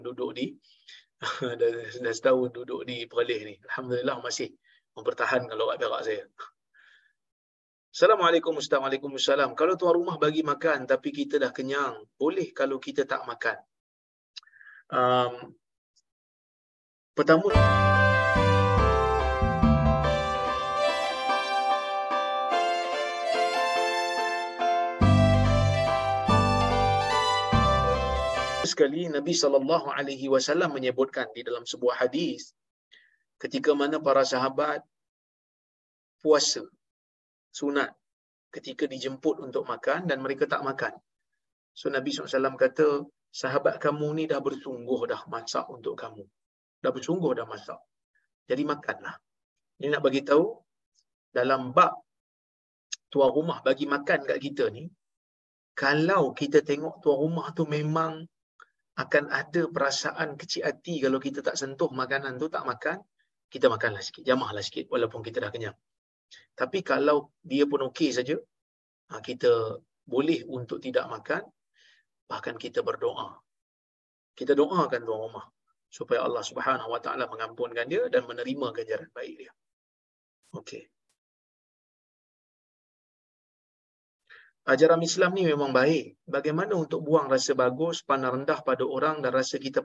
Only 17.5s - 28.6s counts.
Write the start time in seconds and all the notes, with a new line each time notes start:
17.52 G2 D4 G4 C5 D5 E5
17.72 D5
17.94 D4 G4 C5 D5
18.14 E5
18.33 G2 G4 B4 D5
18.37 D4 B4 D5
18.57 C5
18.77 C2 E4 G4 A4 C5 E5
19.19 E4 G4 C5 E5
19.42 E2
19.62 D2 E4 G4 C5 E5
19.84 C2 G4 C5 E5
20.03 E4 G4 C5 D5
20.35 B4
20.45 E4 G4 C5 D5
20.76 D5
20.85 E4 G4 E5
20.89 C5 D5
21.06 G5
21.10 G4 C5 D5
21.29 E4 G4 C5 D5
21.70 E4 G4 C5 D5
22.11 E4 G4 C5 D5
22.51 F4 A4 C5 F5
22.85 C5
22.92 F4 A4 C5 D5 F5
23.24 E5
23.33 F4 A4 C5 F5
23.55 A4 C5 F5 A5
23.75 F4 A4 C5 F5
24.18 F4 A4 C5 F5
24.59 F4 A4 C5 F5
25.01 G1 E4 G4 C5 E5
25.35 C5
25.44 E4 G4 C5 D5 E5
25.75 E5
25.86 E4 G4 C5 E5 G5
26.28 G1 G4 A4 B4 D5 A5
26.61 F5
26.70 G4 A4 B4 D5 G5
27.02 A5
27.11 G4 A4 B4 D5 B5
27.51 C2 G4 C5 D5 E5
27.86 B4
27.94 G4 C5 D5 E5
28.16 E5
28.35 G4 C5 D5 E5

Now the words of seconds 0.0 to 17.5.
duduk di dah, dah setahun duduk di Perlis ni. Alhamdulillah masih mempertahankan lorat perak saya. Assalamualaikum Ustaz. Waalaikumsalam. Kalau tuan rumah bagi makan tapi kita dah kenyang, boleh kalau kita tak makan? Um, pertama